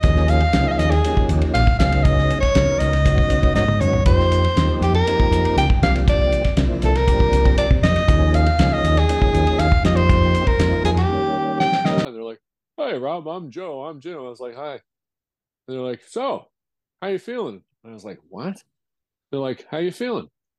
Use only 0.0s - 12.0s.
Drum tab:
RD |x-xxx-xxx-xxx-xx|x-xxx-xxx-xx----|x-xxx-xxx-xxx-xx|x-xxx-xxx-xxx-xx|
HH |p-p-p-p-p-p-p-p-|p-p-p-p-p-p-p-p-|p-p-p-p-p-p-p-p-|p-p-p-p-p-p-p-p-|
SD |-o--o-oo------o-|-o-oo-oo----o---|-o--o---------oo|---oo-oo------oo|
T1 |----------------|-------------o--|----------------|----------------|
T2 |----------------|--------------o-|----------------|----------------|
FT |----------------|---------------o|----------------|----------------|
BD |o--------o---o--|o--o----oo-o----|o--------o---o--|o--o----oo-o-o--|

RD |x-xxx-xxx-xxx-xx|x-xxx-xx--------|
HH |p-p-p-p-p-p-p-p-|p-p-p-p---------|
SD |----o--o------o-|----o-oo----oooo|
T1 |----------------|----------------|
T2 |----------------|----------------|
FT |----------------|----------------|
BD |o--------o---o--|o--o------------|